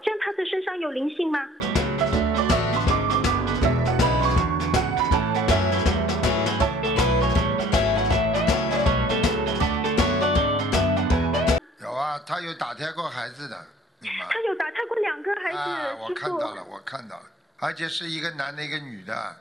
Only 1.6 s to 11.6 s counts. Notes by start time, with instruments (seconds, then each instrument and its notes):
Already playing: steel-string acoustic guitar B2, honky-tonk piano C#5
1.61 clean electric guitar A2 G3, muted upright bass stroke, snare
1.75 upright bass C#2, clean electric guitar A2 F#3, steel-string acoustic guitar C#3, kick, snare, hi-hat pedal
1.98 clean electric guitar A2 F#3, honky-tonk piano E5, snare
2.06 snare
2.12 upright bass D2, clean electric guitar D3 A3, steel-string acoustic guitar D3, honky-tonk piano F#3 A3 D4, kick, snare
2.34 clean electric guitar D3 A3, honky-tonk piano D5, snare
2.49 upright bass A1, steel-string acoustic guitar D3 A3 D4 F#4, clean electric guitar D3 B3, honky-tonk piano E5, kick, snare, hi-hat pedal
2.73 clean electric guitar D3 B3, steel-string acoustic guitar D4 F#4, honky-tonk piano C6, snare
2.80 snare
2.87 upright bass G#1, steel-string acoustic guitar G#2, clean electric guitar D3 C4, honky-tonk piano D6, kick, snare
3.09 clean electric guitar D3 C4, honky-tonk piano C#6, snare
3.13 honky-tonk piano D6
3.24 upright bass F#1, steel-string acoustic guitar F#2, clean electric guitar D3 B3, kick, snare, hi-hat pedal
3.47 clean electric guitar D3 B3, snare
3.54 snare
3.61 upright bass E1, clean electric guitar E2 B2, steel-string acoustic guitar E2, honky-tonk piano F#3 G#3 D4 E5, kick, snare
3.85 clean electric guitar E2 B2, honky-tonk piano F#5, snare
3.99 upright bass B1, clean electric guitar E2 C#3, steel-string acoustic guitar D3 G#3 B3 E4, honky-tonk piano B5, kick, snare, hi-hat pedal
4.20 clean electric guitar E2 C#3, steel-string acoustic guitar E4, honky-tonk piano C6, snare
4.25 steel-string acoustic guitar B3, honky-tonk piano C#6
4.29 snare
4.36 upright bass E2, clean electric guitar E2 D3, steel-string acoustic guitar F#2, kick, snare
4.60 clean electric guitar E2 D3, snare
4.74 clean electric guitar E2 C#3, upright bass G#2, steel-string acoustic guitar G#2, honky-tonk piano F#5, kick, snare, hi-hat pedal
4.97 clean electric guitar E2 C#3, honky-tonk piano B5, muted upright bass stroke, snare
5.04 snare
5.11 upright bass A2, clean electric guitar A2 E3, steel-string acoustic guitar A2, honky-tonk piano E3 C#4 A4 A5, kick, snare
5.34 clean electric guitar A2 E3, honky-tonk piano F#5, snare
5.48 upright bass F#2, clean electric guitar A2 F#3, steel-string acoustic guitar E3 A3 C#4 E4, honky-tonk piano E5, kick, snare, hi-hat pedal
5.71 clean electric guitar A2 F#3, steel-string acoustic guitar C#4 E4, snare
5.78 snare
5.86 upright bass E2, steel-string acoustic guitar E2, clean electric guitar A2 G3, kick, snare
6.08 clean electric guitar A2 G3, snare
6.23 upright bass G#2, clean electric guitar A2 F#3, steel-string acoustic guitar E3 A3 C#4 E4, kick, snare, hi-hat pedal
6.46 clean electric guitar A2 F#3, steel-string acoustic guitar C#4 E4, snare
6.60 upright bass C#2, steel-string acoustic guitar A2, clean electric guitar A2 E3, honky-tonk piano C#5 E5 A5, kick, snare
6.83 clean electric guitar A2 E3 A4, honky-tonk piano C#5 E5 F#5, snare
6.96 upright bass B1, clean electric guitar A2 F#3 B4, steel-string acoustic guitar E3 A3 C#4 E4, honky-tonk piano C#5 E5 A5, kick, snare, hi-hat pedal
7.20 clean electric guitar A2 F#3 C#5, steel-string acoustic guitar C#4 E4, honky-tonk piano C#5 E5 G#5, snare
7.29 snare
7.35 upright bass A1, steel-string acoustic guitar E2, clean electric guitar A2 G3, honky-tonk piano C#5 E5 A5, kick, snare
7.58 clean electric guitar A2 G3, honky-tonk piano C#5 E5 F#5, muted upright bass stroke, snare
7.72 upright bass G#1, clean electric guitar A2 F#3 E5, steel-string acoustic guitar E3 A3 C#4 E4, honky-tonk piano C#5 E5 G#5, kick, snare, hi-hat pedal
7.95 clean electric guitar A2 F#3 F#5, steel-string acoustic guitar C#4 E4, honky-tonk piano C#5 E5 A5, snare
8.04 snare
8.09 upright bass A1, clean electric guitar A2 E3 E5, steel-string acoustic guitar A2, honky-tonk piano C#5 E5 A5, kick, snare
8.32 clean electric guitar A2 E3 E5, honky-tonk piano C#5 E5 A5, snare
8.47 upright bass C#2, clean electric guitar A2 F#3, steel-string acoustic guitar E3 A3 C#4 E4, honky-tonk piano C#5 E5 A5, kick, snare, hi-hat pedal
8.70 clean electric guitar A2 F#3, steel-string acoustic guitar C#4 E4, honky-tonk piano C#5 E5 G#5, snare
8.79 snare
8.84 upright bass B1, clean electric guitar A2 G3 C#5, steel-string acoustic guitar B2, honky-tonk piano C#5 E5 A5, kick, snare
9.07 clean electric guitar A2 G3 A4, honky-tonk piano C#5 E5 A5, muted upright bass stroke, snare
9.22 upright bass C#2, clean electric guitar A2 F#3, steel-string acoustic guitar C#3, honky-tonk piano C#5 E5 A5, kick, snare, hi-hat pedal
9.46 clean electric guitar A2 F#3, honky-tonk piano C#5 E5 A5, snare
9.54 snare
9.60 upright bass D2, steel-string acoustic guitar D3, clean electric guitar D3 A3, honky-tonk piano D5 F#5 A5, kick, snare
9.84 clean electric guitar D3 A3 A4, honky-tonk piano D5 F#5 A5, snare
9.97 upright bass F#2, steel-string acoustic guitar D3 A3 D4 F#4, clean electric guitar D3 B3 C#5, honky-tonk piano D5 F#5 A5, kick, snare, hi-hat pedal
10.20 clean electric guitar D3 B3 D5, steel-string acoustic guitar D4 F#4, honky-tonk piano D5 F#5 A5, snare
10.35 steel-string acoustic guitar G#2, upright bass G#2, clean electric guitar D3 C4, honky-tonk piano D5 F#5 A5, kick, snare
10.59 clean electric guitar D3 C4, honky-tonk piano D5 F#5 A5, snare
10.72 steel-string acoustic guitar F#2, upright bass F#2, clean electric guitar D3 B3 E5, honky-tonk piano D5 F#5 A5, kick, snare, hi-hat pedal
10.96 clean electric guitar D3 B3 F#5, honky-tonk piano D5 F#5 A5, snare
11.10 steel-string acoustic guitar E2, upright bass E2, clean electric guitar E2 B2 E5, honky-tonk piano B4 E5 G#5, kick, snare
11.33 clean electric guitar E2 B2 E5, honky-tonk piano B4 E5 G#5, snare
11.47 upright bass D2, clean electric guitar E2 C#3, steel-string acoustic guitar D3 G#3 B3 E4, honky-tonk piano B4 E5 G#5, kick, snare, hi-hat pedal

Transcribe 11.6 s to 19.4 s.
有啊，他有打胎过孩子的。他有打胎过两个孩子，啊，我。看到了，我看到了，而且是一个男的，一个女的。